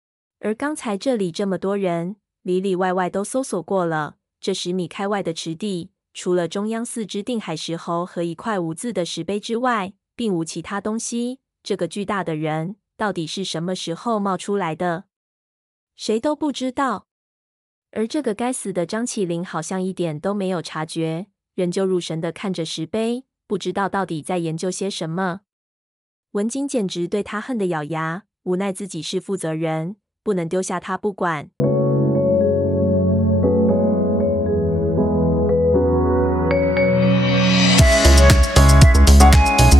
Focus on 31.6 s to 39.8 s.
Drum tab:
CC |----------------|----------------|----------------|x---------------|
HH |----------------|----------------|----------------|x-o-x-o-x-o-x-o-|
SH |----------------|----------------|----------------|xxxxxxxxxxxxxxxx|
CP |----------------|----------------|----------------|----x-------x---|
SD |----------------|----------------|----------------|----o-------o---|
BD |----------------|----------------|----------------|o---o---o---o---|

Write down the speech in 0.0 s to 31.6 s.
而刚才这里这么多人，里里外外都搜索过了，这十米开外的池地，除了中央四只定海石猴和一块无字的石碑之外，并无其他东西。这个巨大的人到底是什么时候冒出来的？谁都不知道。而这个该死的张起灵好像一点都没有察觉，仍旧入神的看着石碑，不知道到底在研究些什么。文景简直对他恨得咬牙，无奈自己是负责人，不能丢下他不管。